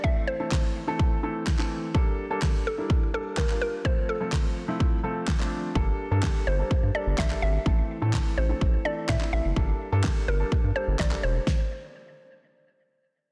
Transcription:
<<
  \new Staff \with { instrumentName = "Synth pluck" } { \time 4/4 \key g \dorian \tempo 4 = 126 e''8 c''2. r8 | r4. a'4 a'8 bes'8 bes'8 | c''8 a'2. r8 | r4. c''4 d''8 e''8 e''8 |
r4. c''4 d''8 e''8 e''8 | r4. bes'4 c''8 d''8 c''8~ | c''2.~ c''8 r8 | }
  \new Staff \with { instrumentName = "Grand piano" } { \time 4/4 \key g \dorian <e a c' a'>8 r16 <e a c' a'>8. r16 <e a c' a'>8 r16 <e a c' a'>8 r16 <e a c' a'>8 r16 | <g bes d' a'>8 r16 <g bes d' a'>8. r16 <g bes d' e'>8 r16 <g bes d' a'>8 r16 <g bes d' f'>8 r16 | <f a c' a'>8 r16 <f a c' a'>8. r16 <f a c' e'>8 r16 <f a c' a'>8 r16 <f a c' d'>8 r16 | <g bes d' a'>8 r16 <g bes d' a'>8. r16 <g bes d' a'>8 r16 <g bes d' a'>8 r16 <g bes d' a'>8 r16 |
<e a c' a'>8 r16 <e a c' a'>8. r16 <e a c' a'>8 r16 <e a c' a'>8 r16 <e a c' e'>8 r16 | <g bes d' a'>8 r16 <g bes d' a'>8. r16 <g bes d' a'>8 r16 <g bes d' a'>8 r16 <g bes d' a'>8 r16 | r1 | }
  \new Staff \with { instrumentName = "Sub bass" } { \clef bass \time 4/4 \key g \dorian r1 | r1 | r1 | g,,8 r16 g,8 r16 g,,8 g,16 g,16 r16 g,,16 bes,,8 aes,,8 |
a,,8 r16 a,8 r16 a,,8 a,,8 r8 a,16 r16 a,,16 fis,,16 | g,,8 r16 g,8 r16 g,,8 g,16 g,16 r16 g,,16 bes,,8 e,,8 | r1 | }
  \new DrumStaff \with { instrumentName = "Drums" } \drummode { \time 4/4 bd4 <hc bd sn>4 bd4 <hc bd sn>16 hc8. | bd4 <hc bd sn>4 bd4 <hc bd sn>16 hc8. | bd4 <hc bd sn>4 bd4 <hc bd sn>16 hc8. | bd4 <hc bd sn>4 bd4 <hc bd sn>16 hc8. |
bd4 <hc bd sn>4 bd4 <hc bd sn>16 hc8. | bd4 <hc bd sn>4 bd4 <hc bd sn>16 hc8. | <bd sn>4 r4 r4 r4 | }
>>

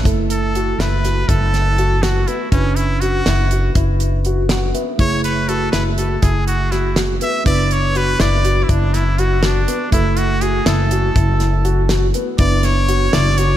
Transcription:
<<
  \new Staff \with { instrumentName = "Trumpet" } { \time 5/8 \key fis \minor \tempo 4 = 122 r8 a'4 b'4 | a'4. fis'8 e'8 | cis'8 e'8 fis'4. | r2 r8 |
cis''8 b'8 a'8 b'8 a'8 | gis'8 fis'8 e'8 r8 e''8 | d''8 cis''8 b'8 d''8.~ d''32 e'32 | d'8 e'8 fis'8 d'4 |
e'8 fis'8 gis'8 a'4~ | a'4. r4 | d''8 cis''4 d''8 cis''8 | }
  \new Staff \with { instrumentName = "Grand piano" } { \time 5/8 \key fis \minor e'4 fis'8 e'8 fis'8 | e'4 fis'8 fis'8 b8 | e'4 fis'8 e'8 fis'8 | e'4 fis'8 fis'8 b8 |
e'4 fis'8 e'8 fis'8 | e'4 fis'8 fis'8 b8 | e'4 fis'8 e'8 fis'8 | e'4 fis'8 fis'8 b8 |
e'4 fis'8 e'8 fis'8 | e'4 fis'8 fis'8 b8 | e'4 fis'8 e'8 fis'8 | }
  \new Staff \with { instrumentName = "Tine electric piano" } { \time 5/8 \key fis \minor << { r2 r8 | r2 r8 | r2 r8 | r4. fis''8 e''8 |
r2 r8 | r2 r8 | r2 r8 | r2 r8 |
r2 r8 | r2 r8 | r2 r8 | } \\ { <a e' a'>2~ <a e' a'>8~ | <a e' a'>2~ <a e' a'>8 | <cis' d' b'>2~ <cis' d' b'>8~ | <cis' d' b'>2~ <cis' d' b'>8 |
<a e' gis'>2~ <a e' gis'>8~ | <a e' gis'>2~ <a e' gis'>8 | <b d' b'>2~ <b d' b'>8~ | <b d' b'>2~ <b d' b'>8 |
<a e' a'>2~ <a e' a'>8~ | <a e' a'>2~ <a e' a'>8 | <b d' b'>2~ <b d' b'>8 | } >> }
  \new Staff \with { instrumentName = "Upright bass" } { \clef bass \time 5/8 \key fis \minor fis,,4. fis,,4 | fis,,2 r8 | fis,,4. fis,,4 | fis,,2 r8 |
fis,,4. fis,,4 | fis,,2 r8 | fis,,4. fis,,4 | fis,,2 r8 |
fis,,4. fis,,4 | fis,,2 r8 | fis,,4. fis,,4 | }
  \new DrumStaff \with { instrumentName = "Drums" } \drummode { \time 5/8 <hh bd>8 hh8 hh8 <hh sn>8 <hh sn>8 | <hh bd>8 <hh sn>8 hh8 <hh sn>8 hh8 | <hh bd>8 hh8 hh8 <hh sn>8 hh8 | <hh bd>8 hh8 hh8 <hh sn>8 hh8 |
<hh bd>8 hh8 hh8 <hh sn>8 hh8 | <hh bd>8 hh8 <hh sn>8 <hh sn>8 hh8 | <hh bd>8 hh8 hh8 <hh sn>8 hh8 | <hh bd>8 <hh sn>8 hh8 <hh sn>8 hh8 |
<hh bd>8 hh8 hh8 <hh sn>8 hh8 | <hh bd>8 <hh sn>8 hh8 <hh sn>8 hh8 | <hh bd>8 <hh sn>8 hh8 <hh sn>8 hh8 | }
>>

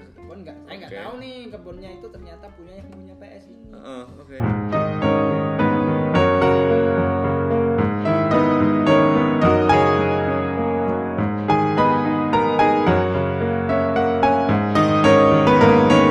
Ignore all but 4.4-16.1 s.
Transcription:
<<
  \new Staff \with { instrumentName = "Grand piano" } { \time 3/4 \key gis \minor \tempo 4 = 109 r8 <dis' dis''>8 <cis' ais' cis''>4 <b dis' b'>4 | <cis' fis' ais' cis''>8 <fis' ais' fis''>2 r8 | r8 <e' e''>8 <dis' b' dis''>4 <cis' ais' cis''>4 | <dis' fis' ais' dis''>8 <gis' cis'' gis''>2 r8 |
r8 <gis' gis''>8 <b' dis'' b''>4 <ais' ais''>8 <gis' gis''>8 | <fis' ais' cis'' fis''>2~ <fis' ais' cis'' fis''>8 r8 | r8 <dis' dis''>8 <cis' ais' cis''>8. <b b'>16 <ais ais'>8 <cis' cis''>8 | }
  \new Staff \with { instrumentName = "Grand piano" } { \clef bass \time 3/4 \key gis \minor gis,8 dis8 gis,8 dis8 gis,8 dis8 | fis,8 cis8 ais8 fis,8 cis8 ais8 | gis,8 dis8 b8 gis,8 dis8 b8 | fis,8 cis8 fis8 cis'8 ais8 fis8 |
gis,8 dis8 b8 dis'8 b8 dis'8 | fis,8 cis8 ais8 <cis' e''>8 <ais fis''>8 <cis' gis''>8 | gis,8 dis8 gis,8 dis8 gis,8 dis8 | }
>>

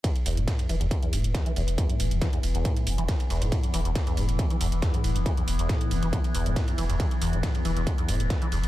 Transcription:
<<
  \new Staff \with { instrumentName = "Synth drone" } { \clef bass \time 4/4 \key c \lydian \tempo 4 = 138 <e b>1~ | <e b>1~ | <e b>1~ | <e b>1~ |
<e b>1 | }
  \new Staff \with { instrumentName = "Acid bass" } { \clef bass \time 4/4 \key c \lydian e,16 r16 e,16 a,8 e,16 e16 e,16 r16 e,16 a,8 e,16 e16 e,16 r16 | e,16 a,8 e,16 e16 e,16 r16 e,16 a,8 e,16 e16 e,16 r16 e,16 a,16~ | a,16 e,16 e16 e,16 r16 e,16 a,8 e,16 e16 e,16 r16 e,16 a,8 e,16 | e16 e,16 r16 e,16 a,8 e,16 e16 e,16 r16 e,16 a,8 e,16 e16 e,16 |
e,16 r16 e,16 a,8 e,16 e16 e,16 r16 e,16 a,8 e,16 e16 e,16 r16 | }
  \new Staff \with { instrumentName = "Sub bass" } { \clef bass \time 4/4 \key c \lydian r8 e,,16 e,,16 r8 e,,16 e,,16 r8 e,,16 e,,16 r8 e,,16 e,,16 | r8 e,,16 e,,16 r8 e,,16 e,,16 r8 e,,16 e,,16 r8 e,,16 e,,16 | r8 e,,16 e,,16 r8 e,,16 e,,16 r8 e,,16 e,,16 r8 e,,16 e,,16 | r8 e,,16 e,,16 r8 e,,16 e,,16 r8 e,,16 e,,16 r8 e,,16 e,,16 |
r8 e,,16 e,,16 r8 e,,16 e,,16 r8 e,,16 e,,16 r8 e,,16 e,,16 | }
  \new DrumStaff \with { instrumentName = "Drums" } \drummode { \time 4/4 <hh bd cymr>16 hh16 <hho cymr sn>16 hh16 <hh bd cymr sn>16 <hh cymr>16 <hho cymr>16 hh16 <hh bd cymr>16 hh16 <hho cymr>16 hh16 <hh bd cymr sn>16 hh16 <hho cymr>16 hh16 | <hh bd cymr>16 hh16 <hho cymr>16 hh16 <hh bd cymr sn>16 hh16 <hho cymr>16 hh16 <hh bd cymr>16 <hh cymr>16 <hho cymr>16 hh16 <hh bd cymr sn>16 <hh cymr>16 <hho cymr sn>16 <hh cymr>16 | <hh bd cymr>16 hh16 <hho cymr sn>16 hh16 <hh bd cymr sn>16 <hh cymr>16 <hho cymr>16 hh16 <hh bd cymr>16 hh16 <hho cymr>16 hh16 <hh bd cymr sn>16 hh16 <hho cymr>16 hh16 | <hh bd cymr>16 hh16 <hho cymr>16 hh16 <hh bd cymr sn>16 hh16 <hho cymr>16 hh16 <hh bd cymr>16 <hh cymr>16 <hho cymr>16 hh16 <hh bd cymr sn>16 <hh cymr>16 <hho cymr sn>16 <hh cymr>16 |
<hh bd cymr>16 hh16 <hho cymr sn>16 hh16 <hh bd cymr sn>16 <hh cymr>16 <hho cymr>16 hh16 <hh bd cymr>16 hh16 <hho cymr>16 hh16 <hh bd cymr sn>16 hh16 <hho cymr>16 hh16 | }
>>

